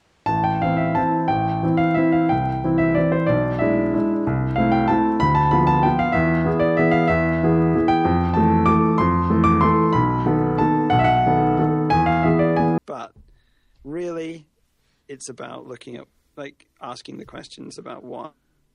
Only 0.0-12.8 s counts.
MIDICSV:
0, 0, Header, 1, 2, 480
1, 0, Start_track
1, 0, Key_signature, 0, "minor"
1, 0, Tempo, 330396
1, 436, Time_signature, 3, 2, 24, 8
1, 6202, Tempo, 315623
1, 15322, Tempo, 332410
1, 18952, End_track
2, 0, Start_track
2, 0, Title_t, "Grand piano"
2, 0, Program_c, 0, 0
2, 379, Note_on_c, 0, 81, 73
2, 410, Note_on_c, 0, 33, 38
2, 634, Note_on_c, 0, 79, 60
2, 645, Note_off_c, 0, 81, 0
2, 696, Control_c, 0, 64, 127
2, 888, Note_off_c, 0, 33, 0
2, 896, Note_off_c, 0, 79, 0
2, 897, Note_on_c, 0, 77, 59
2, 913, Note_on_c, 0, 52, 27
2, 929, Note_on_c, 0, 60, 32
2, 932, Note_on_c, 0, 64, 31
2, 1112, Note_on_c, 0, 76, 51
2, 1153, Note_off_c, 0, 77, 0
2, 1361, Note_off_c, 0, 52, 0
2, 1370, Note_off_c, 0, 60, 0
2, 1371, Note_off_c, 0, 64, 0
2, 1377, Note_on_c, 0, 81, 56
2, 1387, Note_off_c, 0, 76, 0
2, 1407, Note_on_c, 0, 52, 28
2, 1415, Note_on_c, 0, 60, 29
2, 1417, Note_on_c, 0, 64, 31
2, 1428, Control_c, 0, 64, 0
2, 1839, Note_off_c, 0, 52, 0
2, 1843, Note_off_c, 0, 60, 0
2, 1844, Note_off_c, 0, 64, 0
2, 1857, Note_on_c, 0, 79, 67
2, 1872, Note_off_c, 0, 81, 0
2, 1891, Note_on_c, 0, 33, 44
2, 2117, Control_c, 0, 64, 127
2, 2349, Note_off_c, 0, 33, 0
2, 2368, Note_on_c, 0, 52, 32
2, 2382, Note_on_c, 0, 64, 31
2, 2383, Note_on_c, 0, 60, 30
2, 2386, Control_c, 0, 64, 0
2, 2577, Note_on_c, 0, 77, 63
2, 2593, Note_off_c, 0, 79, 0
2, 2811, Note_off_c, 0, 52, 0
2, 2819, Note_off_c, 0, 60, 0
2, 2819, Note_off_c, 0, 64, 0
2, 2823, Note_on_c, 0, 76, 57
2, 2842, Note_off_c, 0, 77, 0
2, 2858, Note_on_c, 0, 52, 31
2, 2869, Note_on_c, 0, 64, 35
2, 2870, Note_on_c, 0, 60, 32
2, 3085, Note_off_c, 0, 76, 0
2, 3086, Note_on_c, 0, 77, 58
2, 3292, Note_off_c, 0, 52, 0
2, 3298, Note_off_c, 0, 64, 0
2, 3299, Note_off_c, 0, 60, 0
2, 3330, Note_on_c, 0, 79, 61
2, 3331, Note_off_c, 0, 77, 0
2, 3362, Note_on_c, 0, 36, 41
2, 3588, Control_c, 0, 64, 127
2, 3817, Note_off_c, 0, 36, 0
2, 3835, Note_on_c, 0, 52, 33
2, 3842, Note_on_c, 0, 60, 34
2, 3846, Note_on_c, 0, 64, 34
2, 4036, Note_on_c, 0, 76, 66
2, 4058, Note_off_c, 0, 79, 0
2, 4266, Note_off_c, 0, 52, 0
2, 4270, Note_off_c, 0, 60, 0
2, 4272, Note_off_c, 0, 64, 0
2, 4280, Note_on_c, 0, 74, 57
2, 4292, Note_off_c, 0, 76, 0
2, 4317, Control_c, 0, 64, 0
2, 4323, Note_on_c, 0, 52, 32
2, 4326, Note_on_c, 0, 60, 29
2, 4326, Note_on_c, 0, 64, 31
2, 4529, Note_on_c, 0, 72, 54
2, 4534, Note_off_c, 0, 74, 0
2, 4742, Note_off_c, 0, 52, 0
2, 4743, Note_on_c, 0, 74, 64
2, 4744, Note_off_c, 0, 60, 0
2, 4744, Note_off_c, 0, 64, 0
2, 4772, Note_off_c, 0, 72, 0
2, 4773, Note_on_c, 0, 35, 44
2, 5060, Control_c, 0, 64, 127
2, 5210, Note_on_c, 0, 76, 60
2, 5226, Note_off_c, 0, 74, 0
2, 5227, Note_off_c, 0, 35, 0
2, 5242, Note_on_c, 0, 56, 35
2, 5248, Note_on_c, 0, 62, 30
2, 5255, Note_on_c, 0, 64, 36
2, 5681, Note_off_c, 0, 56, 0
2, 5685, Note_off_c, 0, 62, 0
2, 5688, Note_off_c, 0, 64, 0
2, 5724, Note_on_c, 0, 62, 32
2, 5726, Note_on_c, 0, 56, 33
2, 5732, Note_on_c, 0, 64, 37
2, 5754, Control_c, 0, 64, 0
2, 5956, Note_off_c, 0, 76, 0
2, 6150, Note_off_c, 0, 62, 0
2, 6151, Note_off_c, 0, 56, 0
2, 6155, Note_off_c, 0, 64, 0
2, 6199, Note_on_c, 0, 36, 51
2, 6475, Control_c, 0, 64, 127
2, 6639, Note_on_c, 0, 77, 63
2, 6658, Note_off_c, 0, 36, 0
2, 6673, Note_on_c, 0, 57, 34
2, 6680, Note_on_c, 0, 60, 34
2, 6696, Note_on_c, 0, 64, 37
2, 6882, Note_on_c, 0, 79, 63
2, 6893, Note_off_c, 0, 77, 0
2, 7105, Note_off_c, 0, 57, 0
2, 7109, Note_off_c, 0, 60, 0
2, 7117, Note_off_c, 0, 64, 0
2, 7126, Note_on_c, 0, 81, 68
2, 7139, Note_off_c, 0, 79, 0
2, 7164, Control_c, 0, 64, 0
2, 7165, Note_on_c, 0, 57, 35
2, 7172, Note_on_c, 0, 64, 39
2, 7176, Note_on_c, 0, 60, 30
2, 7605, Note_off_c, 0, 57, 0
2, 7609, Note_off_c, 0, 64, 0
2, 7611, Note_off_c, 0, 60, 0
2, 7616, Note_on_c, 0, 83, 85
2, 7634, Note_off_c, 0, 81, 0
2, 7654, Note_on_c, 0, 38, 43
2, 7842, Note_on_c, 0, 81, 65
2, 7870, Note_off_c, 0, 83, 0
2, 7890, Control_c, 0, 64, 127
2, 8092, Note_on_c, 0, 83, 70
2, 8101, Note_off_c, 0, 81, 0
2, 8112, Note_off_c, 0, 38, 0
2, 8116, Note_on_c, 0, 53, 38
2, 8121, Note_on_c, 0, 59, 35
2, 8129, Note_on_c, 0, 65, 40
2, 8332, Note_on_c, 0, 81, 73
2, 8348, Note_off_c, 0, 83, 0
2, 8556, Note_off_c, 0, 53, 0
2, 8559, Note_off_c, 0, 59, 0
2, 8563, Note_off_c, 0, 65, 0
2, 8574, Note_on_c, 0, 79, 64
2, 8592, Note_off_c, 0, 81, 0
2, 8601, Note_on_c, 0, 53, 32
2, 8617, Note_on_c, 0, 59, 31
2, 8620, Note_on_c, 0, 65, 37
2, 8627, Control_c, 0, 64, 0
2, 8819, Note_on_c, 0, 77, 70
2, 8834, Note_off_c, 0, 79, 0
2, 9022, Note_on_c, 0, 76, 73
2, 9032, Note_off_c, 0, 53, 0
2, 9041, Note_off_c, 0, 59, 0
2, 9042, Note_off_c, 0, 65, 0
2, 9059, Note_on_c, 0, 40, 52
2, 9068, Note_off_c, 0, 77, 0
2, 9315, Control_c, 0, 64, 127
2, 9511, Note_on_c, 0, 52, 35
2, 9520, Note_off_c, 0, 40, 0
2, 9528, Note_on_c, 0, 59, 39
2, 9531, Note_on_c, 0, 68, 38
2, 9566, Control_c, 0, 64, 0
2, 9739, Note_on_c, 0, 74, 75
2, 9756, Note_off_c, 0, 76, 0
2, 9966, Note_off_c, 0, 52, 0
2, 9976, Note_off_c, 0, 59, 0
2, 9977, Note_off_c, 0, 68, 0
2, 10003, Note_on_c, 0, 76, 71
2, 10011, Note_off_c, 0, 74, 0
2, 10031, Note_on_c, 0, 52, 36
2, 10038, Note_on_c, 0, 68, 35
2, 10041, Note_on_c, 0, 59, 39
2, 10225, Note_on_c, 0, 77, 69
2, 10263, Note_off_c, 0, 76, 0
2, 10465, Note_off_c, 0, 52, 0
2, 10469, Note_off_c, 0, 68, 0
2, 10469, Note_on_c, 0, 76, 77
2, 10470, Note_off_c, 0, 59, 0
2, 10487, Note_off_c, 0, 77, 0
2, 10506, Note_on_c, 0, 40, 53
2, 10805, Control_c, 0, 64, 127
2, 10979, Note_off_c, 0, 40, 0
2, 11012, Note_on_c, 0, 52, 34
2, 11019, Note_on_c, 0, 59, 40
2, 11022, Note_on_c, 0, 68, 47
2, 11454, Note_off_c, 0, 52, 0
2, 11458, Note_off_c, 0, 59, 0
2, 11459, Note_off_c, 0, 68, 0
2, 11490, Note_on_c, 0, 52, 40
2, 11502, Note_on_c, 0, 68, 35
2, 11504, Note_on_c, 0, 59, 38
2, 11513, Control_c, 0, 64, 0
2, 11694, Note_on_c, 0, 79, 75
2, 11712, Note_off_c, 0, 76, 0
2, 11917, Note_off_c, 0, 52, 0
2, 11923, Note_off_c, 0, 68, 0
2, 11925, Note_off_c, 0, 59, 0
2, 11950, Note_on_c, 0, 41, 56
2, 12193, Control_c, 0, 64, 127
2, 12386, Note_on_c, 0, 81, 64
2, 12413, Note_off_c, 0, 41, 0
2, 12416, Note_off_c, 0, 79, 0
2, 12419, Note_on_c, 0, 52, 41
2, 12434, Note_on_c, 0, 57, 40
2, 12440, Note_on_c, 0, 69, 42
2, 12861, Note_off_c, 0, 52, 0
2, 12869, Note_off_c, 0, 57, 0
2, 12872, Note_off_c, 0, 69, 0
2, 12873, Note_on_c, 0, 86, 84
2, 12893, Note_off_c, 0, 81, 0
2, 12906, Note_on_c, 0, 57, 35
2, 12909, Note_on_c, 0, 52, 33
2, 12917, Note_on_c, 0, 69, 41
2, 12941, Control_c, 0, 64, 0
2, 13348, Note_off_c, 0, 57, 0
2, 13349, Note_off_c, 0, 52, 0
2, 13354, Note_off_c, 0, 69, 0
2, 13365, Note_on_c, 0, 84, 73
2, 13380, Note_off_c, 0, 86, 0
2, 13404, Note_on_c, 0, 41, 56
2, 13712, Control_c, 0, 64, 127
2, 13852, Note_on_c, 0, 57, 38
2, 13855, Note_on_c, 0, 52, 39
2, 13862, Note_off_c, 0, 41, 0
2, 13862, Note_on_c, 0, 69, 39
2, 14062, Note_on_c, 0, 86, 83
2, 14101, Note_off_c, 0, 84, 0
2, 14305, Note_off_c, 0, 57, 0
2, 14307, Note_off_c, 0, 52, 0
2, 14311, Note_off_c, 0, 69, 0
2, 14321, Note_on_c, 0, 84, 74
2, 14338, Note_off_c, 0, 86, 0
2, 14349, Note_on_c, 0, 52, 41
2, 14349, Note_on_c, 0, 57, 37
2, 14360, Note_on_c, 0, 69, 42
2, 14387, Control_c, 0, 64, 0
2, 14789, Note_off_c, 0, 52, 0
2, 14789, Note_off_c, 0, 57, 0
2, 14795, Note_off_c, 0, 69, 0
2, 14804, Note_on_c, 0, 83, 77
2, 14824, Note_off_c, 0, 84, 0
2, 14840, Note_on_c, 0, 35, 54
2, 15156, Control_c, 0, 64, 127
2, 15302, Note_off_c, 0, 35, 0
2, 15308, Note_on_c, 0, 51, 37
2, 15320, Note_on_c, 0, 59, 42
2, 15325, Note_on_c, 0, 69, 40
2, 15749, Note_off_c, 0, 51, 0
2, 15755, Note_off_c, 0, 59, 0
2, 15758, Note_off_c, 0, 69, 0
2, 15781, Note_on_c, 0, 81, 67
2, 15783, Note_off_c, 0, 83, 0
2, 15818, Control_c, 0, 64, 0
2, 15818, Note_on_c, 0, 51, 35
2, 15818, Note_on_c, 0, 59, 37
2, 15818, Note_on_c, 0, 69, 39
2, 16236, Note_on_c, 0, 78, 76
2, 16240, Note_off_c, 0, 51, 0
2, 16240, Note_off_c, 0, 59, 0
2, 16240, Note_off_c, 0, 69, 0
2, 16269, Note_off_c, 0, 81, 0
2, 16271, Note_on_c, 0, 35, 50
2, 16354, Note_off_c, 0, 78, 0
2, 16367, Note_on_c, 0, 76, 66
2, 16445, Note_on_c, 0, 78, 80
2, 16468, Note_off_c, 0, 76, 0
2, 16531, Control_c, 0, 64, 127
2, 16732, Note_off_c, 0, 35, 0
2, 16764, Note_on_c, 0, 51, 38
2, 16773, Note_on_c, 0, 59, 40
2, 16778, Note_on_c, 0, 69, 41
2, 17194, Note_off_c, 0, 51, 0
2, 17199, Note_off_c, 0, 59, 0
2, 17201, Note_off_c, 0, 69, 0
2, 17221, Note_off_c, 0, 78, 0
2, 17229, Note_on_c, 0, 51, 35
2, 17236, Note_on_c, 0, 59, 31
2, 17238, Note_on_c, 0, 69, 40
2, 17247, Control_c, 0, 64, 0
2, 17666, Note_off_c, 0, 51, 0
2, 17670, Note_off_c, 0, 59, 0
2, 17671, Note_off_c, 0, 69, 0
2, 17684, Note_on_c, 0, 80, 84
2, 17714, Note_on_c, 0, 40, 55
2, 17914, Note_on_c, 0, 77, 70
2, 17935, Note_off_c, 0, 80, 0
2, 17966, Control_c, 0, 64, 127
2, 18151, Note_on_c, 0, 76, 57
2, 18171, Note_off_c, 0, 77, 0
2, 18173, Note_off_c, 0, 40, 0
2, 18176, Note_on_c, 0, 52, 36
2, 18190, Note_on_c, 0, 59, 35
2, 18190, Note_on_c, 0, 68, 39
2, 18203, Control_c, 0, 64, 0
2, 18390, Note_on_c, 0, 74, 65
2, 18414, Note_off_c, 0, 76, 0
2, 18624, Note_off_c, 0, 52, 0
2, 18631, Note_off_c, 0, 59, 0
2, 18631, Note_off_c, 0, 68, 0
2, 18642, Note_on_c, 0, 80, 62
2, 18658, Note_off_c, 0, 74, 0
2, 18677, Note_on_c, 0, 52, 33
2, 18683, Note_on_c, 0, 59, 32
2, 18691, Note_on_c, 0, 68, 37
2, 18952, Note_off_c, 0, 52, 0
2, 18952, Note_off_c, 0, 59, 0
2, 18952, Note_off_c, 0, 68, 0
2, 18952, Note_off_c, 0, 80, 0
2, 18952, End_track
0, 0, End_of_file